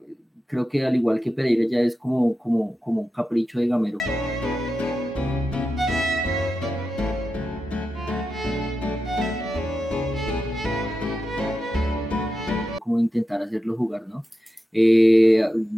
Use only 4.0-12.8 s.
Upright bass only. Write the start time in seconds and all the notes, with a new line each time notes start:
4.05 B1
5.15 C#2
5.51 D2
5.88 E2
6.25 F#2
6.98 A1
7.34 D2
8.45 B1
9.54 E2
9.91 C#2
10.27 B1
10.64 A1
11.74 D2
12.10 B1
12.47 A1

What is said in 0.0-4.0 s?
creo que al igual que Pereira ya es como, como, como un capricho de Gamero,